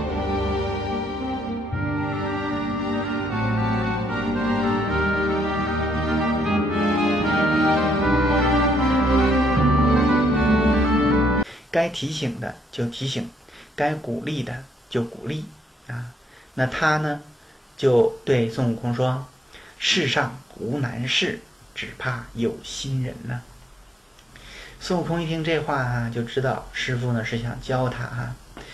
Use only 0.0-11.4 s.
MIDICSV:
0, 0, Header, 1, 9, 480
1, 0, Start_track
1, 0, Tempo, 539568
1, 76, Time_signature, 6, 3, 24, 8
1, 2474, Tempo, 520382
1, 10451, End_track
2, 0, Start_track
2, 0, Title_t, "Violin section"
2, 0, Program_c, 0, 48
2, 75, Note_on_c, 0, 79, 49
2, 1266, Note_off_c, 0, 79, 0
2, 1777, Note_on_c, 0, 82, 38
2, 2465, Note_off_c, 0, 82, 0
2, 2482, Note_on_c, 0, 82, 40
2, 2952, Note_off_c, 0, 82, 0
2, 2963, Note_on_c, 0, 81, 38
2, 3189, Note_off_c, 0, 81, 0
2, 3201, Note_on_c, 0, 81, 42
2, 3673, Note_off_c, 0, 81, 0
2, 3682, Note_on_c, 0, 82, 41
2, 3920, Note_off_c, 0, 82, 0
2, 3933, Note_on_c, 0, 82, 44
2, 4405, Note_off_c, 0, 82, 0
2, 4420, Note_on_c, 0, 79, 42
2, 4647, Note_off_c, 0, 79, 0
2, 4658, Note_on_c, 0, 79, 50
2, 5365, Note_off_c, 0, 79, 0
2, 5384, Note_on_c, 0, 79, 52
2, 5850, Note_off_c, 0, 79, 0
2, 6104, Note_on_c, 0, 80, 57
2, 6573, Note_off_c, 0, 80, 0
2, 6580, Note_on_c, 0, 79, 50
2, 6816, Note_off_c, 0, 79, 0
2, 6826, Note_on_c, 0, 79, 59
2, 7293, Note_off_c, 0, 79, 0
2, 7542, Note_on_c, 0, 79, 63
2, 8007, Note_off_c, 0, 79, 0
2, 8016, Note_on_c, 0, 79, 51
2, 8242, Note_off_c, 0, 79, 0
2, 8254, Note_on_c, 0, 79, 61
2, 8718, Note_off_c, 0, 79, 0
2, 8965, Note_on_c, 0, 78, 58
2, 9428, Note_off_c, 0, 78, 0
2, 9433, Note_on_c, 0, 81, 52
2, 9661, Note_off_c, 0, 81, 0
2, 9672, Note_on_c, 0, 81, 57
2, 10145, Note_off_c, 0, 81, 0
2, 10398, Note_on_c, 0, 79, 56
2, 10451, Note_off_c, 0, 79, 0
2, 10451, End_track
3, 0, Start_track
3, 0, Title_t, "Oboe"
3, 0, Program_c, 1, 68
3, 1528, Note_on_c, 1, 70, 62
3, 1891, Note_on_c, 1, 69, 52
3, 1904, Note_off_c, 1, 70, 0
3, 2005, Note_off_c, 1, 69, 0
3, 2010, Note_on_c, 1, 67, 59
3, 2236, Note_off_c, 1, 67, 0
3, 2242, Note_on_c, 1, 62, 55
3, 2589, Note_off_c, 1, 62, 0
3, 2608, Note_on_c, 1, 63, 50
3, 2719, Note_on_c, 1, 65, 56
3, 2733, Note_off_c, 1, 63, 0
3, 2953, Note_off_c, 1, 65, 0
3, 2958, Note_on_c, 1, 66, 61
3, 3204, Note_on_c, 1, 67, 66
3, 3218, Note_off_c, 1, 66, 0
3, 3437, Note_off_c, 1, 67, 0
3, 3442, Note_on_c, 1, 66, 66
3, 3551, Note_off_c, 1, 66, 0
3, 3683, Note_on_c, 1, 70, 65
3, 3792, Note_off_c, 1, 70, 0
3, 3927, Note_on_c, 1, 72, 70
3, 4164, Note_off_c, 1, 72, 0
3, 4176, Note_on_c, 1, 69, 64
3, 4410, Note_off_c, 1, 69, 0
3, 4421, Note_on_c, 1, 70, 81
3, 4773, Note_off_c, 1, 70, 0
3, 4788, Note_on_c, 1, 69, 58
3, 4840, Note_off_c, 1, 69, 0
3, 4905, Note_on_c, 1, 67, 71
3, 5142, Note_on_c, 1, 63, 74
3, 5156, Note_off_c, 1, 67, 0
3, 5500, Note_off_c, 1, 63, 0
3, 5513, Note_on_c, 1, 65, 65
3, 5564, Note_off_c, 1, 65, 0
3, 5628, Note_on_c, 1, 67, 80
3, 5733, Note_off_c, 1, 67, 0
3, 5859, Note_on_c, 1, 68, 82
3, 5966, Note_off_c, 1, 68, 0
3, 6092, Note_on_c, 1, 69, 79
3, 6330, Note_off_c, 1, 69, 0
3, 6336, Note_on_c, 1, 68, 91
3, 6573, Note_off_c, 1, 68, 0
3, 6588, Note_on_c, 1, 70, 93
3, 7055, Note_off_c, 1, 70, 0
3, 7066, Note_on_c, 1, 72, 84
3, 7172, Note_off_c, 1, 72, 0
3, 7304, Note_on_c, 1, 71, 102
3, 7652, Note_off_c, 1, 71, 0
3, 7669, Note_on_c, 1, 69, 76
3, 7720, Note_off_c, 1, 69, 0
3, 7776, Note_on_c, 1, 67, 85
3, 7883, Note_off_c, 1, 67, 0
3, 8015, Note_on_c, 1, 64, 85
3, 8386, Note_on_c, 1, 66, 87
3, 8400, Note_off_c, 1, 64, 0
3, 8489, Note_off_c, 1, 66, 0
3, 8495, Note_on_c, 1, 67, 91
3, 8738, Note_on_c, 1, 74, 105
3, 8752, Note_off_c, 1, 67, 0
3, 9087, Note_off_c, 1, 74, 0
3, 9094, Note_on_c, 1, 72, 81
3, 9144, Note_off_c, 1, 72, 0
3, 9212, Note_on_c, 1, 71, 87
3, 9316, Note_off_c, 1, 71, 0
3, 9448, Note_on_c, 1, 66, 87
3, 9811, Note_on_c, 1, 67, 80
3, 9824, Note_off_c, 1, 66, 0
3, 9919, Note_on_c, 1, 69, 88
3, 9933, Note_off_c, 1, 67, 0
3, 10162, Note_on_c, 1, 71, 89
3, 10175, Note_off_c, 1, 69, 0
3, 10451, Note_off_c, 1, 71, 0
3, 10451, End_track
4, 0, Start_track
4, 0, Title_t, "Violin section"
4, 0, Program_c, 2, 48
4, 80, Note_on_c, 2, 67, 47
4, 83, Note_on_c, 2, 70, 46
4, 1325, Note_off_c, 2, 67, 0
4, 1352, Note_off_c, 2, 70, 0
4, 1774, Note_on_c, 2, 67, 41
4, 2464, Note_off_c, 2, 67, 0
4, 2475, Note_on_c, 2, 67, 38
4, 2948, Note_off_c, 2, 67, 0
4, 2958, Note_on_c, 2, 66, 42
4, 3190, Note_off_c, 2, 66, 0
4, 3201, Note_on_c, 2, 66, 44
4, 3674, Note_off_c, 2, 66, 0
4, 3680, Note_on_c, 2, 67, 41
4, 3919, Note_off_c, 2, 67, 0
4, 3929, Note_on_c, 2, 67, 45
4, 4399, Note_off_c, 2, 67, 0
4, 4410, Note_on_c, 2, 67, 49
4, 4642, Note_off_c, 2, 67, 0
4, 4653, Note_on_c, 2, 67, 54
4, 5363, Note_off_c, 2, 67, 0
4, 5379, Note_on_c, 2, 67, 51
4, 5848, Note_off_c, 2, 67, 0
4, 6095, Note_on_c, 2, 65, 57
4, 6568, Note_off_c, 2, 65, 0
4, 6571, Note_on_c, 2, 67, 54
4, 6808, Note_off_c, 2, 67, 0
4, 6819, Note_on_c, 2, 67, 62
4, 7289, Note_off_c, 2, 67, 0
4, 7542, Note_on_c, 2, 67, 62
4, 8007, Note_off_c, 2, 67, 0
4, 8024, Note_on_c, 2, 67, 54
4, 8242, Note_off_c, 2, 67, 0
4, 8253, Note_on_c, 2, 67, 60
4, 8718, Note_off_c, 2, 67, 0
4, 8961, Note_on_c, 2, 62, 64
4, 9424, Note_off_c, 2, 62, 0
4, 9435, Note_on_c, 2, 62, 49
4, 9665, Note_off_c, 2, 62, 0
4, 9676, Note_on_c, 2, 62, 58
4, 10147, Note_off_c, 2, 62, 0
4, 10405, Note_on_c, 2, 62, 58
4, 10451, Note_off_c, 2, 62, 0
4, 10451, End_track
5, 0, Start_track
5, 0, Title_t, "Viola section"
5, 0, Program_c, 3, 48
5, 76, Note_on_c, 3, 55, 43
5, 77, Note_on_c, 3, 62, 41
5, 743, Note_off_c, 3, 62, 0
5, 757, Note_off_c, 3, 55, 0
5, 798, Note_on_c, 3, 58, 43
5, 869, Note_off_c, 3, 58, 0
5, 1044, Note_on_c, 3, 60, 45
5, 1284, Note_off_c, 3, 60, 0
5, 1285, Note_on_c, 3, 58, 38
5, 1523, Note_off_c, 3, 58, 0
5, 1767, Note_on_c, 3, 62, 40
5, 2460, Note_off_c, 3, 62, 0
5, 2475, Note_on_c, 3, 62, 39
5, 2949, Note_off_c, 3, 62, 0
5, 2961, Note_on_c, 3, 60, 40
5, 3185, Note_off_c, 3, 60, 0
5, 3196, Note_on_c, 3, 60, 42
5, 3671, Note_off_c, 3, 60, 0
5, 3686, Note_on_c, 3, 62, 46
5, 3913, Note_off_c, 3, 62, 0
5, 3924, Note_on_c, 3, 62, 44
5, 4401, Note_off_c, 3, 62, 0
5, 4408, Note_on_c, 3, 63, 47
5, 4647, Note_off_c, 3, 63, 0
5, 4657, Note_on_c, 3, 63, 48
5, 5365, Note_off_c, 3, 63, 0
5, 5380, Note_on_c, 3, 63, 53
5, 5848, Note_off_c, 3, 63, 0
5, 6089, Note_on_c, 3, 62, 55
5, 6565, Note_off_c, 3, 62, 0
5, 6576, Note_on_c, 3, 63, 61
5, 6806, Note_off_c, 3, 63, 0
5, 6817, Note_on_c, 3, 63, 62
5, 7288, Note_off_c, 3, 63, 0
5, 7533, Note_on_c, 3, 62, 60
5, 8002, Note_off_c, 3, 62, 0
5, 8013, Note_on_c, 3, 60, 65
5, 8232, Note_off_c, 3, 60, 0
5, 8243, Note_on_c, 3, 60, 57
5, 8713, Note_off_c, 3, 60, 0
5, 8960, Note_on_c, 3, 57, 59
5, 9417, Note_off_c, 3, 57, 0
5, 9428, Note_on_c, 3, 57, 58
5, 9662, Note_off_c, 3, 57, 0
5, 9673, Note_on_c, 3, 57, 55
5, 10145, Note_off_c, 3, 57, 0
5, 10398, Note_on_c, 3, 59, 55
5, 10451, Note_off_c, 3, 59, 0
5, 10451, End_track
6, 0, Start_track
6, 0, Title_t, "French horn section"
6, 0, Program_c, 4, 60
6, 1527, Note_on_c, 4, 55, 46
6, 1529, Note_on_c, 4, 62, 49
6, 2919, Note_off_c, 4, 55, 0
6, 2920, Note_off_c, 4, 62, 0
6, 2960, Note_on_c, 4, 54, 49
6, 2960, Note_on_c, 4, 60, 44
6, 3669, Note_off_c, 4, 60, 0
6, 3683, Note_off_c, 4, 54, 0
6, 3683, Note_on_c, 4, 55, 53
6, 3687, Note_on_c, 4, 62, 44
6, 4405, Note_on_c, 4, 63, 57
6, 4413, Note_off_c, 4, 62, 0
6, 5820, Note_off_c, 4, 55, 0
6, 5825, Note_off_c, 4, 63, 0
6, 5852, Note_on_c, 4, 56, 60
6, 5859, Note_on_c, 4, 62, 62
6, 6562, Note_off_c, 4, 56, 0
6, 6576, Note_on_c, 4, 55, 69
6, 6577, Note_on_c, 4, 63, 60
6, 6580, Note_off_c, 4, 62, 0
6, 7293, Note_on_c, 4, 62, 71
6, 7298, Note_off_c, 4, 63, 0
6, 7997, Note_off_c, 4, 62, 0
6, 8005, Note_on_c, 4, 60, 66
6, 8723, Note_off_c, 4, 60, 0
6, 8724, Note_on_c, 4, 54, 66
6, 8724, Note_on_c, 4, 62, 73
6, 8726, Note_off_c, 4, 55, 0
6, 9276, Note_off_c, 4, 54, 0
6, 9433, Note_on_c, 4, 57, 64
6, 10140, Note_off_c, 4, 57, 0
6, 10154, Note_on_c, 4, 55, 65
6, 10451, Note_off_c, 4, 55, 0
6, 10451, Note_off_c, 4, 62, 0
6, 10451, End_track
7, 0, Start_track
7, 0, Title_t, "Cello section"
7, 0, Program_c, 5, 48
7, 77, Note_on_c, 5, 43, 42
7, 1323, Note_off_c, 5, 43, 0
7, 1527, Note_on_c, 5, 62, 47
7, 2203, Note_off_c, 5, 62, 0
7, 2241, Note_on_c, 5, 58, 48
7, 2955, Note_on_c, 5, 57, 50
7, 2958, Note_off_c, 5, 58, 0
7, 3666, Note_off_c, 5, 57, 0
7, 3681, Note_on_c, 5, 58, 55
7, 4395, Note_off_c, 5, 58, 0
7, 4410, Note_on_c, 5, 55, 56
7, 5122, Note_off_c, 5, 55, 0
7, 5138, Note_on_c, 5, 58, 65
7, 5843, Note_off_c, 5, 58, 0
7, 5856, Note_on_c, 5, 56, 65
7, 6573, Note_on_c, 5, 55, 68
7, 6578, Note_off_c, 5, 56, 0
7, 7282, Note_off_c, 5, 55, 0
7, 7292, Note_on_c, 5, 62, 76
7, 8009, Note_on_c, 5, 60, 81
7, 8010, Note_off_c, 5, 62, 0
7, 8711, Note_off_c, 5, 60, 0
7, 8724, Note_on_c, 5, 59, 71
7, 9432, Note_on_c, 5, 57, 72
7, 9435, Note_off_c, 5, 59, 0
7, 10149, Note_on_c, 5, 55, 62
7, 10154, Note_off_c, 5, 57, 0
7, 10451, Note_off_c, 5, 55, 0
7, 10451, End_track
8, 0, Start_track
8, 0, Title_t, "Timpani"
8, 0, Program_c, 6, 47
8, 1530, Note_on_c, 6, 43, 52
8, 2205, Note_off_c, 6, 43, 0
8, 8732, Note_on_c, 6, 50, 75
8, 9402, Note_off_c, 6, 50, 0
8, 10451, End_track
9, 0, Start_track
9, 0, Title_t, "Double bass section"
9, 0, Program_c, 7, 48
9, 79, Note_on_c, 7, 31, 41
9, 1325, Note_off_c, 7, 31, 0
9, 1532, Note_on_c, 7, 31, 46
9, 2158, Note_off_c, 7, 31, 0
9, 2240, Note_on_c, 7, 31, 46
9, 2873, Note_off_c, 7, 31, 0
9, 2956, Note_on_c, 7, 33, 48
9, 3595, Note_off_c, 7, 33, 0
9, 3685, Note_on_c, 7, 31, 53
9, 4326, Note_off_c, 7, 31, 0
9, 4412, Note_on_c, 7, 39, 55
9, 5052, Note_off_c, 7, 39, 0
9, 5134, Note_on_c, 7, 39, 62
9, 5771, Note_off_c, 7, 39, 0
9, 5855, Note_on_c, 7, 41, 67
9, 6492, Note_off_c, 7, 41, 0
9, 6577, Note_on_c, 7, 39, 69
9, 7214, Note_off_c, 7, 39, 0
9, 7304, Note_on_c, 7, 35, 69
9, 7932, Note_off_c, 7, 35, 0
9, 8012, Note_on_c, 7, 36, 71
9, 8642, Note_off_c, 7, 36, 0
9, 8725, Note_on_c, 7, 38, 70
9, 9351, Note_off_c, 7, 38, 0
9, 9436, Note_on_c, 7, 36, 72
9, 10070, Note_off_c, 7, 36, 0
9, 10150, Note_on_c, 7, 35, 70
9, 10451, Note_off_c, 7, 35, 0
9, 10451, End_track
0, 0, End_of_file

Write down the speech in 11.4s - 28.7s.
该提醒的就提醒，该鼓励的就鼓励啊。那他呢就对孙悟空说：“世上无难事，只怕有心人呢。”孙悟空一听这话啊，就知道师傅呢是想教他哈，